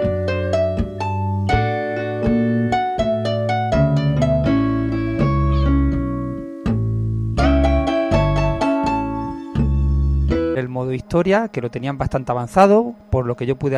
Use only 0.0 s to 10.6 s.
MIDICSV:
0, 0, Header, 1, 5, 480
1, 0, Start_track
1, 0, Tempo, 732601
1, 995, Time_signature, 4, 2, 24, 8
1, 6914, End_track
2, 0, Start_track
2, 0, Title_t, "Resonator guitar played with a steel bar"
2, 0, Program_c, 0, 25
2, 0, Note_on_c, 0, 74, 87
2, 183, Note_on_c, 0, 72, 74
2, 185, Note_off_c, 0, 74, 0
2, 343, Note_off_c, 0, 72, 0
2, 348, Note_on_c, 0, 76, 86
2, 658, Note_on_c, 0, 81, 80
2, 662, Note_off_c, 0, 76, 0
2, 976, Note_on_c, 0, 78, 100
2, 977, Note_off_c, 0, 81, 0
2, 1275, Note_off_c, 0, 78, 0
2, 1784, Note_on_c, 0, 78, 106
2, 1947, Note_off_c, 0, 78, 0
2, 1959, Note_on_c, 0, 76, 80
2, 2115, Note_off_c, 0, 76, 0
2, 2129, Note_on_c, 0, 74, 76
2, 2280, Note_off_c, 0, 74, 0
2, 2286, Note_on_c, 0, 78, 93
2, 2434, Note_off_c, 0, 78, 0
2, 2437, Note_on_c, 0, 76, 74
2, 2594, Note_off_c, 0, 76, 0
2, 2598, Note_on_c, 0, 74, 74
2, 2755, Note_off_c, 0, 74, 0
2, 2763, Note_on_c, 0, 76, 91
2, 3696, Note_off_c, 0, 76, 0
2, 4836, Note_on_c, 0, 76, 86
2, 4841, Note_on_c, 0, 79, 98
2, 4995, Note_off_c, 0, 76, 0
2, 4995, Note_off_c, 0, 79, 0
2, 5003, Note_on_c, 0, 76, 80
2, 5010, Note_on_c, 0, 79, 88
2, 5147, Note_off_c, 0, 76, 0
2, 5151, Note_off_c, 0, 79, 0
2, 5155, Note_on_c, 0, 76, 70
2, 5159, Note_on_c, 0, 79, 85
2, 5304, Note_off_c, 0, 76, 0
2, 5313, Note_off_c, 0, 79, 0
2, 5319, Note_on_c, 0, 76, 69
2, 5330, Note_on_c, 0, 81, 87
2, 5466, Note_off_c, 0, 76, 0
2, 5476, Note_on_c, 0, 76, 74
2, 5479, Note_off_c, 0, 81, 0
2, 5487, Note_on_c, 0, 81, 84
2, 5624, Note_off_c, 0, 76, 0
2, 5636, Note_off_c, 0, 81, 0
2, 5641, Note_on_c, 0, 76, 77
2, 5644, Note_on_c, 0, 81, 90
2, 5787, Note_off_c, 0, 76, 0
2, 5794, Note_off_c, 0, 81, 0
2, 5807, Note_on_c, 0, 81, 104
2, 6728, Note_off_c, 0, 81, 0
2, 6914, End_track
3, 0, Start_track
3, 0, Title_t, "Steel-string acoustic guitar"
3, 0, Program_c, 1, 25
3, 0, Note_on_c, 1, 62, 57
3, 0, Note_on_c, 1, 66, 63
3, 0, Note_on_c, 1, 69, 62
3, 12, Note_on_c, 1, 45, 68
3, 467, Note_off_c, 1, 45, 0
3, 504, Note_on_c, 1, 57, 72
3, 954, Note_off_c, 1, 57, 0
3, 965, Note_off_c, 1, 62, 0
3, 965, Note_off_c, 1, 66, 0
3, 981, Note_on_c, 1, 50, 76
3, 990, Note_on_c, 1, 62, 64
3, 994, Note_on_c, 1, 66, 65
3, 996, Note_off_c, 1, 69, 0
3, 999, Note_on_c, 1, 69, 70
3, 1278, Note_off_c, 1, 66, 0
3, 1286, Note_on_c, 1, 66, 60
3, 1434, Note_off_c, 1, 50, 0
3, 1458, Note_on_c, 1, 57, 67
3, 1466, Note_off_c, 1, 69, 0
3, 1469, Note_on_c, 1, 69, 68
3, 1773, Note_off_c, 1, 62, 0
3, 1913, Note_off_c, 1, 57, 0
3, 1971, Note_on_c, 1, 45, 59
3, 2410, Note_off_c, 1, 45, 0
3, 2441, Note_on_c, 1, 49, 69
3, 2726, Note_off_c, 1, 49, 0
3, 2729, Note_on_c, 1, 47, 65
3, 2896, Note_off_c, 1, 66, 0
3, 2906, Note_off_c, 1, 47, 0
3, 2908, Note_on_c, 1, 45, 77
3, 2920, Note_on_c, 1, 61, 67
3, 2927, Note_on_c, 1, 64, 67
3, 2928, Note_off_c, 1, 69, 0
3, 2931, Note_on_c, 1, 73, 65
3, 3220, Note_off_c, 1, 64, 0
3, 3223, Note_on_c, 1, 64, 64
3, 3359, Note_off_c, 1, 45, 0
3, 3406, Note_on_c, 1, 57, 72
3, 3407, Note_off_c, 1, 73, 0
3, 3410, Note_on_c, 1, 73, 72
3, 3703, Note_off_c, 1, 61, 0
3, 3706, Note_on_c, 1, 61, 58
3, 3848, Note_off_c, 1, 57, 0
3, 3877, Note_on_c, 1, 52, 61
3, 4322, Note_off_c, 1, 52, 0
3, 4374, Note_on_c, 1, 57, 73
3, 4809, Note_off_c, 1, 57, 0
3, 4821, Note_off_c, 1, 61, 0
3, 4822, Note_off_c, 1, 73, 0
3, 4851, Note_on_c, 1, 45, 74
3, 4856, Note_on_c, 1, 61, 69
3, 4861, Note_off_c, 1, 64, 0
3, 4863, Note_on_c, 1, 64, 63
3, 4864, Note_on_c, 1, 73, 69
3, 5160, Note_off_c, 1, 64, 0
3, 5163, Note_on_c, 1, 64, 62
3, 5287, Note_off_c, 1, 45, 0
3, 5326, Note_off_c, 1, 73, 0
3, 5328, Note_on_c, 1, 57, 66
3, 5334, Note_on_c, 1, 73, 77
3, 5621, Note_off_c, 1, 61, 0
3, 5640, Note_on_c, 1, 61, 61
3, 5764, Note_off_c, 1, 57, 0
3, 5809, Note_on_c, 1, 52, 62
3, 6243, Note_off_c, 1, 52, 0
3, 6284, Note_on_c, 1, 57, 68
3, 6718, Note_off_c, 1, 57, 0
3, 6735, Note_off_c, 1, 73, 0
3, 6740, Note_off_c, 1, 61, 0
3, 6749, Note_off_c, 1, 64, 0
3, 6752, Note_on_c, 1, 52, 82
3, 6757, Note_on_c, 1, 64, 66
3, 6760, Note_on_c, 1, 71, 68
3, 6914, Note_off_c, 1, 52, 0
3, 6914, Note_off_c, 1, 64, 0
3, 6914, Note_off_c, 1, 71, 0
3, 6914, End_track
4, 0, Start_track
4, 0, Title_t, "Upright bass"
4, 0, Program_c, 2, 32
4, 29, Note_on_c, 2, 42, 83
4, 498, Note_off_c, 2, 42, 0
4, 514, Note_on_c, 2, 43, 95
4, 981, Note_off_c, 2, 43, 0
4, 1001, Note_on_c, 2, 45, 76
4, 1466, Note_off_c, 2, 45, 0
4, 1480, Note_on_c, 2, 46, 93
4, 1756, Note_off_c, 2, 46, 0
4, 1953, Note_on_c, 2, 45, 79
4, 2423, Note_off_c, 2, 45, 0
4, 2442, Note_on_c, 2, 38, 87
4, 2908, Note_off_c, 2, 38, 0
4, 2919, Note_on_c, 2, 33, 80
4, 3386, Note_off_c, 2, 33, 0
4, 3400, Note_on_c, 2, 37, 94
4, 3867, Note_off_c, 2, 37, 0
4, 3884, Note_on_c, 2, 35, 80
4, 4159, Note_off_c, 2, 35, 0
4, 4362, Note_on_c, 2, 33, 104
4, 4826, Note_off_c, 2, 33, 0
4, 4830, Note_on_c, 2, 37, 87
4, 5110, Note_off_c, 2, 37, 0
4, 5315, Note_on_c, 2, 31, 95
4, 5591, Note_off_c, 2, 31, 0
4, 5787, Note_on_c, 2, 33, 76
4, 6066, Note_off_c, 2, 33, 0
4, 6259, Note_on_c, 2, 37, 93
4, 6728, Note_off_c, 2, 37, 0
4, 6738, Note_on_c, 2, 40, 79
4, 6914, Note_off_c, 2, 40, 0
4, 6914, End_track
5, 0, Start_track
5, 0, Title_t, "Muted upright bass strokes"
5, 1773, Note_on_c, 9, 29, 43
5, 1838, Note_off_c, 9, 29, 0
5, 4176, Note_on_c, 9, 29, 44
5, 4242, Note_off_c, 9, 29, 0
5, 5131, Note_on_c, 9, 29, 38
5, 5197, Note_off_c, 9, 29, 0
5, 5605, Note_on_c, 9, 29, 44
5, 5671, Note_off_c, 9, 29, 0
5, 6083, Note_on_c, 9, 29, 41
5, 6149, Note_off_c, 9, 29, 0
5, 6914, End_track
0, 0, End_of_file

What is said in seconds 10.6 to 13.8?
el modo historia, que lo tenían bastante avanzado, por lo que yo pude